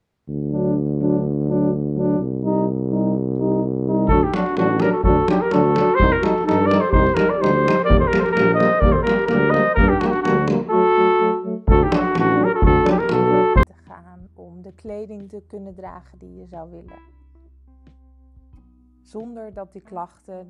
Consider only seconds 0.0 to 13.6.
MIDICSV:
0, 0, Header, 1, 7, 480
1, 0, Start_track
1, 0, Tempo, 474308
1, 287, Time_signature, 2, 2, 24, 8
1, 13798, End_track
2, 0, Start_track
2, 0, Title_t, "Trumpet"
2, 0, Program_c, 0, 56
2, 4133, Note_on_c, 0, 69, 88
2, 4284, Note_on_c, 0, 67, 69
2, 4299, Note_off_c, 0, 69, 0
2, 4400, Note_on_c, 0, 66, 65
2, 4415, Note_off_c, 0, 67, 0
2, 4624, Note_off_c, 0, 66, 0
2, 4630, Note_on_c, 0, 66, 72
2, 4865, Note_on_c, 0, 70, 77
2, 4880, Note_off_c, 0, 66, 0
2, 4976, Note_off_c, 0, 70, 0
2, 4982, Note_on_c, 0, 69, 54
2, 5094, Note_off_c, 0, 69, 0
2, 5099, Note_on_c, 0, 69, 78
2, 5327, Note_off_c, 0, 69, 0
2, 5369, Note_on_c, 0, 67, 69
2, 5479, Note_on_c, 0, 70, 66
2, 5494, Note_off_c, 0, 67, 0
2, 5590, Note_on_c, 0, 69, 88
2, 5605, Note_off_c, 0, 70, 0
2, 6022, Note_on_c, 0, 72, 108
2, 6037, Note_off_c, 0, 69, 0
2, 6194, Note_on_c, 0, 70, 89
2, 6210, Note_off_c, 0, 72, 0
2, 6312, Note_on_c, 0, 69, 78
2, 6327, Note_off_c, 0, 70, 0
2, 6534, Note_off_c, 0, 69, 0
2, 6540, Note_on_c, 0, 69, 86
2, 6741, Note_on_c, 0, 74, 99
2, 6756, Note_off_c, 0, 69, 0
2, 6888, Note_on_c, 0, 72, 72
2, 6903, Note_off_c, 0, 74, 0
2, 6996, Note_off_c, 0, 72, 0
2, 7002, Note_on_c, 0, 72, 94
2, 7231, Note_on_c, 0, 70, 78
2, 7246, Note_off_c, 0, 72, 0
2, 7383, Note_on_c, 0, 74, 73
2, 7399, Note_off_c, 0, 70, 0
2, 7500, Note_on_c, 0, 72, 89
2, 7515, Note_off_c, 0, 74, 0
2, 7935, Note_off_c, 0, 72, 0
2, 7941, Note_on_c, 0, 74, 94
2, 8079, Note_off_c, 0, 74, 0
2, 8092, Note_on_c, 0, 72, 77
2, 8172, Note_on_c, 0, 70, 81
2, 8187, Note_off_c, 0, 72, 0
2, 8297, Note_on_c, 0, 72, 62
2, 8309, Note_off_c, 0, 70, 0
2, 8309, Note_on_c, 0, 70, 71
2, 8324, Note_off_c, 0, 72, 0
2, 8410, Note_off_c, 0, 70, 0
2, 8416, Note_on_c, 0, 70, 89
2, 8641, Note_off_c, 0, 70, 0
2, 8648, Note_on_c, 0, 75, 93
2, 8911, Note_on_c, 0, 74, 95
2, 8926, Note_off_c, 0, 75, 0
2, 9025, Note_on_c, 0, 72, 68
2, 9040, Note_off_c, 0, 74, 0
2, 9127, Note_off_c, 0, 72, 0
2, 9133, Note_on_c, 0, 70, 70
2, 9371, Note_off_c, 0, 70, 0
2, 9377, Note_on_c, 0, 70, 87
2, 9617, Note_on_c, 0, 75, 96
2, 9633, Note_off_c, 0, 70, 0
2, 9854, Note_off_c, 0, 75, 0
2, 9860, Note_on_c, 0, 70, 91
2, 10005, Note_on_c, 0, 67, 78
2, 10020, Note_off_c, 0, 70, 0
2, 10118, Note_on_c, 0, 66, 68
2, 10133, Note_off_c, 0, 67, 0
2, 10181, Note_on_c, 0, 67, 61
2, 10196, Note_off_c, 0, 66, 0
2, 10224, Note_on_c, 0, 66, 73
2, 10240, Note_off_c, 0, 67, 0
2, 10339, Note_off_c, 0, 66, 0
2, 10345, Note_on_c, 0, 66, 71
2, 10586, Note_off_c, 0, 66, 0
2, 10833, Note_on_c, 0, 69, 110
2, 11526, Note_off_c, 0, 69, 0
2, 11832, Note_on_c, 0, 69, 94
2, 11972, Note_on_c, 0, 67, 73
2, 11987, Note_off_c, 0, 69, 0
2, 12103, Note_on_c, 0, 66, 73
2, 12118, Note_off_c, 0, 67, 0
2, 12320, Note_off_c, 0, 66, 0
2, 12347, Note_on_c, 0, 66, 86
2, 12595, Note_on_c, 0, 70, 76
2, 12610, Note_off_c, 0, 66, 0
2, 12691, Note_off_c, 0, 70, 0
2, 12699, Note_on_c, 0, 69, 66
2, 12788, Note_off_c, 0, 69, 0
2, 12812, Note_on_c, 0, 69, 87
2, 13017, Note_off_c, 0, 69, 0
2, 13061, Note_on_c, 0, 67, 71
2, 13143, Note_on_c, 0, 70, 69
2, 13158, Note_off_c, 0, 67, 0
2, 13281, Note_on_c, 0, 69, 90
2, 13297, Note_off_c, 0, 70, 0
2, 13716, Note_off_c, 0, 69, 0
2, 13722, Note_on_c, 0, 72, 113
2, 13798, Note_off_c, 0, 72, 0
2, 13798, End_track
3, 0, Start_track
3, 0, Title_t, "Clarinet"
3, 0, Program_c, 1, 71
3, 4144, Note_on_c, 1, 66, 77
3, 4271, Note_on_c, 1, 63, 62
3, 4286, Note_off_c, 1, 66, 0
3, 4401, Note_on_c, 1, 62, 50
3, 4416, Note_off_c, 1, 63, 0
3, 4635, Note_off_c, 1, 62, 0
3, 4640, Note_on_c, 1, 62, 68
3, 4848, Note_on_c, 1, 67, 63
3, 4863, Note_off_c, 1, 62, 0
3, 4969, Note_off_c, 1, 67, 0
3, 4975, Note_on_c, 1, 66, 59
3, 5085, Note_off_c, 1, 66, 0
3, 5091, Note_on_c, 1, 66, 75
3, 5323, Note_off_c, 1, 66, 0
3, 5338, Note_on_c, 1, 63, 65
3, 5489, Note_on_c, 1, 67, 63
3, 5504, Note_off_c, 1, 63, 0
3, 5568, Note_on_c, 1, 66, 79
3, 5584, Note_off_c, 1, 67, 0
3, 6036, Note_on_c, 1, 67, 85
3, 6051, Note_off_c, 1, 66, 0
3, 6161, Note_off_c, 1, 67, 0
3, 6161, Note_on_c, 1, 67, 61
3, 6253, Note_on_c, 1, 66, 68
3, 6268, Note_off_c, 1, 67, 0
3, 6506, Note_off_c, 1, 66, 0
3, 6513, Note_on_c, 1, 63, 72
3, 6763, Note_on_c, 1, 70, 71
3, 6779, Note_off_c, 1, 63, 0
3, 6862, Note_on_c, 1, 69, 71
3, 6877, Note_off_c, 1, 70, 0
3, 6973, Note_off_c, 1, 69, 0
3, 6979, Note_on_c, 1, 67, 94
3, 7251, Note_off_c, 1, 67, 0
3, 7251, Note_on_c, 1, 67, 61
3, 7342, Note_on_c, 1, 70, 78
3, 7357, Note_off_c, 1, 67, 0
3, 7462, Note_on_c, 1, 67, 77
3, 7477, Note_off_c, 1, 70, 0
3, 7919, Note_off_c, 1, 67, 0
3, 7925, Note_on_c, 1, 70, 87
3, 8065, Note_off_c, 1, 70, 0
3, 8071, Note_on_c, 1, 69, 63
3, 8178, Note_on_c, 1, 67, 69
3, 8193, Note_off_c, 1, 69, 0
3, 8288, Note_on_c, 1, 69, 60
3, 8303, Note_off_c, 1, 67, 0
3, 8322, Note_on_c, 1, 67, 74
3, 8337, Note_off_c, 1, 69, 0
3, 8431, Note_off_c, 1, 67, 0
3, 8437, Note_on_c, 1, 67, 75
3, 8664, Note_off_c, 1, 67, 0
3, 8670, Note_on_c, 1, 72, 83
3, 8900, Note_on_c, 1, 70, 95
3, 8915, Note_off_c, 1, 72, 0
3, 9053, Note_on_c, 1, 69, 61
3, 9069, Note_off_c, 1, 70, 0
3, 9147, Note_off_c, 1, 69, 0
3, 9154, Note_on_c, 1, 67, 70
3, 9391, Note_off_c, 1, 67, 0
3, 9398, Note_on_c, 1, 67, 77
3, 9648, Note_on_c, 1, 72, 74
3, 9663, Note_off_c, 1, 67, 0
3, 9885, Note_off_c, 1, 72, 0
3, 9891, Note_on_c, 1, 67, 79
3, 10015, Note_on_c, 1, 63, 58
3, 10030, Note_off_c, 1, 67, 0
3, 10117, Note_on_c, 1, 62, 55
3, 10132, Note_off_c, 1, 63, 0
3, 10189, Note_on_c, 1, 63, 48
3, 10205, Note_off_c, 1, 62, 0
3, 10246, Note_on_c, 1, 62, 66
3, 10261, Note_off_c, 1, 63, 0
3, 10326, Note_off_c, 1, 62, 0
3, 10332, Note_on_c, 1, 62, 65
3, 10579, Note_off_c, 1, 62, 0
3, 10841, Note_on_c, 1, 66, 97
3, 11530, Note_off_c, 1, 66, 0
3, 11841, Note_on_c, 1, 66, 85
3, 11971, Note_on_c, 1, 63, 60
3, 11986, Note_off_c, 1, 66, 0
3, 12085, Note_on_c, 1, 62, 51
3, 12100, Note_off_c, 1, 63, 0
3, 12311, Note_off_c, 1, 62, 0
3, 12333, Note_on_c, 1, 62, 70
3, 12589, Note_on_c, 1, 67, 65
3, 12604, Note_off_c, 1, 62, 0
3, 12688, Note_off_c, 1, 67, 0
3, 12693, Note_on_c, 1, 66, 61
3, 12778, Note_off_c, 1, 66, 0
3, 12784, Note_on_c, 1, 66, 86
3, 13002, Note_off_c, 1, 66, 0
3, 13035, Note_on_c, 1, 63, 63
3, 13173, Note_on_c, 1, 67, 58
3, 13189, Note_off_c, 1, 63, 0
3, 13246, Note_on_c, 1, 66, 74
3, 13261, Note_off_c, 1, 67, 0
3, 13726, Note_off_c, 1, 66, 0
3, 13743, Note_on_c, 1, 67, 86
3, 13798, Note_off_c, 1, 67, 0
3, 13798, End_track
4, 0, Start_track
4, 0, Title_t, "Trombone"
4, 0, Program_c, 2, 57
4, 530, Note_on_c, 2, 62, 46
4, 766, Note_off_c, 2, 62, 0
4, 1029, Note_on_c, 2, 62, 51
4, 1258, Note_off_c, 2, 62, 0
4, 1505, Note_on_c, 2, 62, 54
4, 1738, Note_off_c, 2, 62, 0
4, 2006, Note_on_c, 2, 62, 53
4, 2230, Note_off_c, 2, 62, 0
4, 2472, Note_on_c, 2, 63, 60
4, 2704, Note_off_c, 2, 63, 0
4, 2955, Note_on_c, 2, 63, 46
4, 3186, Note_off_c, 2, 63, 0
4, 3434, Note_on_c, 2, 63, 50
4, 3667, Note_off_c, 2, 63, 0
4, 3921, Note_on_c, 2, 63, 49
4, 4150, Note_off_c, 2, 63, 0
4, 4171, Note_on_c, 2, 62, 45
4, 4263, Note_off_c, 2, 62, 0
4, 4408, Note_on_c, 2, 62, 58
4, 4500, Note_off_c, 2, 62, 0
4, 4650, Note_on_c, 2, 62, 58
4, 4742, Note_off_c, 2, 62, 0
4, 4894, Note_on_c, 2, 62, 54
4, 4985, Note_off_c, 2, 62, 0
4, 5143, Note_on_c, 2, 62, 59
4, 5233, Note_off_c, 2, 62, 0
4, 5354, Note_on_c, 2, 62, 55
4, 5449, Note_off_c, 2, 62, 0
4, 5601, Note_on_c, 2, 62, 61
4, 5694, Note_off_c, 2, 62, 0
4, 5853, Note_on_c, 2, 62, 66
4, 5944, Note_off_c, 2, 62, 0
4, 6090, Note_on_c, 2, 63, 63
4, 6181, Note_off_c, 2, 63, 0
4, 6310, Note_on_c, 2, 63, 63
4, 6406, Note_off_c, 2, 63, 0
4, 6559, Note_on_c, 2, 63, 62
4, 6652, Note_off_c, 2, 63, 0
4, 6798, Note_on_c, 2, 63, 66
4, 6892, Note_off_c, 2, 63, 0
4, 7016, Note_on_c, 2, 63, 59
4, 7114, Note_off_c, 2, 63, 0
4, 7271, Note_on_c, 2, 63, 54
4, 7366, Note_off_c, 2, 63, 0
4, 7492, Note_on_c, 2, 63, 54
4, 7591, Note_off_c, 2, 63, 0
4, 7758, Note_on_c, 2, 63, 56
4, 7852, Note_off_c, 2, 63, 0
4, 7971, Note_on_c, 2, 58, 52
4, 8070, Note_off_c, 2, 58, 0
4, 8210, Note_on_c, 2, 58, 55
4, 8309, Note_off_c, 2, 58, 0
4, 8448, Note_on_c, 2, 58, 61
4, 8547, Note_off_c, 2, 58, 0
4, 8690, Note_on_c, 2, 58, 57
4, 8790, Note_off_c, 2, 58, 0
4, 8919, Note_on_c, 2, 58, 55
4, 9021, Note_off_c, 2, 58, 0
4, 9152, Note_on_c, 2, 58, 63
4, 9255, Note_off_c, 2, 58, 0
4, 9399, Note_on_c, 2, 58, 69
4, 9500, Note_off_c, 2, 58, 0
4, 9639, Note_on_c, 2, 58, 67
4, 9740, Note_off_c, 2, 58, 0
4, 9885, Note_on_c, 2, 58, 71
4, 9985, Note_off_c, 2, 58, 0
4, 10139, Note_on_c, 2, 58, 66
4, 10236, Note_off_c, 2, 58, 0
4, 10368, Note_on_c, 2, 58, 60
4, 10467, Note_off_c, 2, 58, 0
4, 10632, Note_on_c, 2, 58, 64
4, 10726, Note_off_c, 2, 58, 0
4, 10846, Note_on_c, 2, 57, 61
4, 10945, Note_off_c, 2, 57, 0
4, 11099, Note_on_c, 2, 57, 58
4, 11196, Note_off_c, 2, 57, 0
4, 11336, Note_on_c, 2, 57, 56
4, 11433, Note_off_c, 2, 57, 0
4, 11584, Note_on_c, 2, 57, 49
4, 11679, Note_off_c, 2, 57, 0
4, 12055, Note_on_c, 2, 62, 53
4, 12151, Note_off_c, 2, 62, 0
4, 12504, Note_on_c, 2, 62, 61
4, 12606, Note_off_c, 2, 62, 0
4, 12997, Note_on_c, 2, 62, 69
4, 13096, Note_off_c, 2, 62, 0
4, 13469, Note_on_c, 2, 62, 65
4, 13569, Note_off_c, 2, 62, 0
4, 13798, End_track
5, 0, Start_track
5, 0, Title_t, "Euphonium"
5, 0, Program_c, 3, 58
5, 528, Note_on_c, 3, 54, 46
5, 766, Note_off_c, 3, 54, 0
5, 1003, Note_on_c, 3, 54, 49
5, 1245, Note_off_c, 3, 54, 0
5, 1502, Note_on_c, 3, 54, 51
5, 1736, Note_off_c, 3, 54, 0
5, 1974, Note_on_c, 3, 54, 55
5, 2214, Note_off_c, 3, 54, 0
5, 2473, Note_on_c, 3, 55, 47
5, 2705, Note_off_c, 3, 55, 0
5, 2944, Note_on_c, 3, 55, 51
5, 3181, Note_off_c, 3, 55, 0
5, 3424, Note_on_c, 3, 55, 49
5, 3661, Note_off_c, 3, 55, 0
5, 3921, Note_on_c, 3, 55, 48
5, 4138, Note_off_c, 3, 55, 0
5, 4144, Note_on_c, 3, 54, 53
5, 4241, Note_off_c, 3, 54, 0
5, 4376, Note_on_c, 3, 54, 50
5, 4475, Note_off_c, 3, 54, 0
5, 4625, Note_on_c, 3, 54, 59
5, 4722, Note_off_c, 3, 54, 0
5, 4857, Note_on_c, 3, 54, 63
5, 4955, Note_off_c, 3, 54, 0
5, 5084, Note_on_c, 3, 54, 64
5, 5185, Note_off_c, 3, 54, 0
5, 5334, Note_on_c, 3, 54, 65
5, 5433, Note_off_c, 3, 54, 0
5, 5585, Note_on_c, 3, 54, 67
5, 5682, Note_off_c, 3, 54, 0
5, 5821, Note_on_c, 3, 54, 66
5, 5918, Note_off_c, 3, 54, 0
5, 6061, Note_on_c, 3, 55, 68
5, 6158, Note_off_c, 3, 55, 0
5, 6303, Note_on_c, 3, 55, 61
5, 6400, Note_off_c, 3, 55, 0
5, 6550, Note_on_c, 3, 55, 63
5, 6645, Note_off_c, 3, 55, 0
5, 6792, Note_on_c, 3, 55, 61
5, 6887, Note_off_c, 3, 55, 0
5, 7042, Note_on_c, 3, 55, 66
5, 7135, Note_off_c, 3, 55, 0
5, 7251, Note_on_c, 3, 55, 53
5, 7350, Note_off_c, 3, 55, 0
5, 7513, Note_on_c, 3, 55, 57
5, 7608, Note_off_c, 3, 55, 0
5, 7750, Note_on_c, 3, 55, 52
5, 7845, Note_off_c, 3, 55, 0
5, 7978, Note_on_c, 3, 55, 52
5, 8076, Note_off_c, 3, 55, 0
5, 8229, Note_on_c, 3, 55, 49
5, 8325, Note_off_c, 3, 55, 0
5, 8468, Note_on_c, 3, 55, 59
5, 8563, Note_off_c, 3, 55, 0
5, 8704, Note_on_c, 3, 55, 67
5, 8800, Note_off_c, 3, 55, 0
5, 8951, Note_on_c, 3, 55, 61
5, 9046, Note_off_c, 3, 55, 0
5, 9197, Note_on_c, 3, 55, 64
5, 9291, Note_off_c, 3, 55, 0
5, 9440, Note_on_c, 3, 55, 74
5, 9533, Note_off_c, 3, 55, 0
5, 9671, Note_on_c, 3, 55, 63
5, 9766, Note_off_c, 3, 55, 0
5, 9920, Note_on_c, 3, 55, 68
5, 10013, Note_off_c, 3, 55, 0
5, 10140, Note_on_c, 3, 55, 58
5, 10236, Note_off_c, 3, 55, 0
5, 10392, Note_on_c, 3, 55, 63
5, 10486, Note_off_c, 3, 55, 0
5, 10610, Note_on_c, 3, 55, 60
5, 10709, Note_off_c, 3, 55, 0
5, 10863, Note_on_c, 3, 54, 69
5, 10959, Note_off_c, 3, 54, 0
5, 11112, Note_on_c, 3, 54, 56
5, 11206, Note_off_c, 3, 54, 0
5, 11339, Note_on_c, 3, 54, 58
5, 11436, Note_off_c, 3, 54, 0
5, 11575, Note_on_c, 3, 54, 49
5, 11672, Note_off_c, 3, 54, 0
5, 12064, Note_on_c, 3, 54, 54
5, 12158, Note_off_c, 3, 54, 0
5, 12531, Note_on_c, 3, 54, 65
5, 12628, Note_off_c, 3, 54, 0
5, 13011, Note_on_c, 3, 54, 68
5, 13107, Note_off_c, 3, 54, 0
5, 13478, Note_on_c, 3, 54, 69
5, 13576, Note_off_c, 3, 54, 0
5, 13798, End_track
6, 0, Start_track
6, 0, Title_t, "Tuba"
6, 0, Program_c, 4, 58
6, 286, Note_on_c, 4, 38, 64
6, 2182, Note_off_c, 4, 38, 0
6, 2225, Note_on_c, 4, 36, 59
6, 4112, Note_off_c, 4, 36, 0
6, 4163, Note_on_c, 4, 38, 81
6, 4291, Note_off_c, 4, 38, 0
6, 4631, Note_on_c, 4, 33, 81
6, 4895, Note_off_c, 4, 33, 0
6, 5131, Note_on_c, 4, 38, 82
6, 5257, Note_off_c, 4, 38, 0
6, 5609, Note_on_c, 4, 38, 81
6, 5867, Note_off_c, 4, 38, 0
6, 6095, Note_on_c, 4, 36, 91
6, 6219, Note_off_c, 4, 36, 0
6, 6583, Note_on_c, 4, 43, 88
6, 6837, Note_off_c, 4, 43, 0
6, 7043, Note_on_c, 4, 36, 82
6, 7170, Note_off_c, 4, 36, 0
6, 7525, Note_on_c, 4, 38, 78
6, 7784, Note_off_c, 4, 38, 0
6, 8001, Note_on_c, 4, 39, 89
6, 8129, Note_off_c, 4, 39, 0
6, 8487, Note_on_c, 4, 34, 78
6, 8745, Note_off_c, 4, 34, 0
6, 8954, Note_on_c, 4, 39, 77
6, 9084, Note_off_c, 4, 39, 0
6, 9437, Note_on_c, 4, 38, 81
6, 9697, Note_off_c, 4, 38, 0
6, 9928, Note_on_c, 4, 43, 90
6, 10054, Note_off_c, 4, 43, 0
6, 10410, Note_on_c, 4, 38, 81
6, 10667, Note_off_c, 4, 38, 0
6, 11841, Note_on_c, 4, 38, 95
6, 11967, Note_off_c, 4, 38, 0
6, 12316, Note_on_c, 4, 33, 81
6, 12574, Note_off_c, 4, 33, 0
6, 12805, Note_on_c, 4, 38, 89
6, 12928, Note_off_c, 4, 38, 0
6, 13270, Note_on_c, 4, 35, 79
6, 13527, Note_off_c, 4, 35, 0
6, 13743, Note_on_c, 4, 36, 78
6, 13798, Note_off_c, 4, 36, 0
6, 13798, End_track
7, 0, Start_track
7, 0, Title_t, "Davul"
7, 4130, Note_on_c, 9, 43, 64
7, 4232, Note_off_c, 9, 43, 0
7, 4388, Note_on_c, 9, 37, 63
7, 4489, Note_off_c, 9, 37, 0
7, 4516, Note_on_c, 9, 37, 22
7, 4617, Note_off_c, 9, 37, 0
7, 4622, Note_on_c, 9, 37, 51
7, 4723, Note_off_c, 9, 37, 0
7, 4852, Note_on_c, 9, 37, 54
7, 4954, Note_off_c, 9, 37, 0
7, 5095, Note_on_c, 9, 43, 69
7, 5197, Note_off_c, 9, 43, 0
7, 5345, Note_on_c, 9, 37, 62
7, 5446, Note_off_c, 9, 37, 0
7, 5580, Note_on_c, 9, 37, 51
7, 5681, Note_off_c, 9, 37, 0
7, 5830, Note_on_c, 9, 37, 55
7, 5931, Note_off_c, 9, 37, 0
7, 6068, Note_on_c, 9, 43, 72
7, 6169, Note_off_c, 9, 43, 0
7, 6307, Note_on_c, 9, 37, 66
7, 6408, Note_off_c, 9, 37, 0
7, 6457, Note_on_c, 9, 37, 23
7, 6558, Note_off_c, 9, 37, 0
7, 6565, Note_on_c, 9, 37, 54
7, 6666, Note_off_c, 9, 37, 0
7, 6793, Note_on_c, 9, 37, 59
7, 6895, Note_off_c, 9, 37, 0
7, 7010, Note_on_c, 9, 43, 81
7, 7111, Note_off_c, 9, 43, 0
7, 7152, Note_on_c, 9, 37, 24
7, 7252, Note_off_c, 9, 37, 0
7, 7252, Note_on_c, 9, 37, 66
7, 7354, Note_off_c, 9, 37, 0
7, 7527, Note_on_c, 9, 37, 58
7, 7628, Note_off_c, 9, 37, 0
7, 7773, Note_on_c, 9, 37, 72
7, 7874, Note_off_c, 9, 37, 0
7, 7888, Note_on_c, 9, 37, 26
7, 7989, Note_off_c, 9, 37, 0
7, 7997, Note_on_c, 9, 43, 86
7, 8098, Note_off_c, 9, 43, 0
7, 8229, Note_on_c, 9, 37, 73
7, 8330, Note_off_c, 9, 37, 0
7, 8360, Note_on_c, 9, 37, 28
7, 8461, Note_off_c, 9, 37, 0
7, 8470, Note_on_c, 9, 37, 62
7, 8571, Note_off_c, 9, 37, 0
7, 8706, Note_on_c, 9, 37, 59
7, 8807, Note_off_c, 9, 37, 0
7, 8922, Note_on_c, 9, 43, 79
7, 9023, Note_off_c, 9, 43, 0
7, 9179, Note_on_c, 9, 37, 66
7, 9280, Note_off_c, 9, 37, 0
7, 9302, Note_on_c, 9, 37, 22
7, 9396, Note_off_c, 9, 37, 0
7, 9396, Note_on_c, 9, 37, 57
7, 9497, Note_off_c, 9, 37, 0
7, 9655, Note_on_c, 9, 37, 47
7, 9756, Note_off_c, 9, 37, 0
7, 9887, Note_on_c, 9, 43, 77
7, 9988, Note_off_c, 9, 43, 0
7, 10129, Note_on_c, 9, 37, 57
7, 10230, Note_off_c, 9, 37, 0
7, 10252, Note_on_c, 9, 37, 24
7, 10353, Note_off_c, 9, 37, 0
7, 10375, Note_on_c, 9, 37, 62
7, 10476, Note_off_c, 9, 37, 0
7, 10603, Note_on_c, 9, 37, 59
7, 10704, Note_off_c, 9, 37, 0
7, 11816, Note_on_c, 9, 43, 88
7, 11917, Note_off_c, 9, 43, 0
7, 12063, Note_on_c, 9, 37, 77
7, 12164, Note_off_c, 9, 37, 0
7, 12197, Note_on_c, 9, 37, 24
7, 12298, Note_off_c, 9, 37, 0
7, 12299, Note_on_c, 9, 37, 62
7, 12400, Note_off_c, 9, 37, 0
7, 12773, Note_on_c, 9, 43, 88
7, 12874, Note_off_c, 9, 43, 0
7, 13017, Note_on_c, 9, 37, 66
7, 13119, Note_off_c, 9, 37, 0
7, 13158, Note_on_c, 9, 37, 24
7, 13248, Note_off_c, 9, 37, 0
7, 13248, Note_on_c, 9, 37, 61
7, 13350, Note_off_c, 9, 37, 0
7, 13721, Note_on_c, 9, 43, 90
7, 13798, Note_off_c, 9, 43, 0
7, 13798, End_track
0, 0, End_of_file